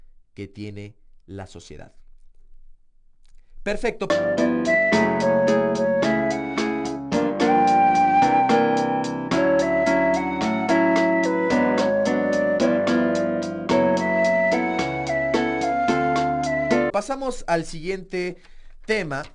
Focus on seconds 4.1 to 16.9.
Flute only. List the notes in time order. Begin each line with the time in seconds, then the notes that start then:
Already playing: D5
4.38 D5
4.66 E5
5.22 C#5
5.76 C#5
6.04 E5
6.31 F#5
7.40 G5
9.35 C#5
9.62 E5
10.16 F#5
10.42 F#5
10.69 E5
11.25 B4
11.79 C#5
12.06 D5
12.60 D5
13.71 C#5
13.98 E5
14.54 F#5
15.09 E5
15.37 F#5
15.63 F5
16.46 E5
16.73 D5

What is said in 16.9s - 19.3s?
pasamos al siguiente tema